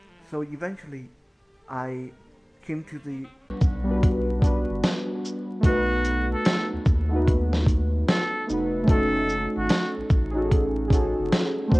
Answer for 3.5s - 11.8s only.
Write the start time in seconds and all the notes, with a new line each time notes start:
Already playing: G3 B3 D4 B4 F#5
3.61 B1, kick, shaker
3.83 G3 B3
3.87 D4 F#4 B4
4.03 kick, closed hi-hat
4.39 G3 B3 D4, kick
4.44 F#4 B4, closed hi-hat, shaker
4.69 G1
4.84 snare, closed hi-hat
5.25 shaker
5.61 B1 A3 B3 D#4, kick, closed hi-hat
5.66 F#4 B4
6.05 closed hi-hat, shaker
6.34 A4
6.45 snare, closed hi-hat
6.73 D#2
6.86 D#2, kick, shaker
7.09 A3 B3 D#4
7.14 F#4 B4
7.28 kick, closed hi-hat
7.53 snare
7.66 kick, closed hi-hat, shaker
8.08 A4, snare, closed hi-hat
8.46 F1 A3 B3 D#4, shaker
8.52 F#4 B4
8.84 A3 C#4 D#4, kick
8.88 F#1 F#4 A4, closed hi-hat
9.29 shaker
9.56 G#1 F#4
9.69 snare, closed hi-hat
9.97 A1
10.10 A1, kick, shaker
10.31 C#4 D#4 G#4
10.36 F#4 A4
10.51 kick, closed hi-hat
10.88 C#4 D#4 G#4, kick
10.93 F#4 A4, closed hi-hat, shaker
11.19 F#1
11.32 snare, closed hi-hat
11.67 A3 C4 D4
11.72 D1 F#4 C5, kick, shaker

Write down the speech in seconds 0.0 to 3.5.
so eventually, I came to the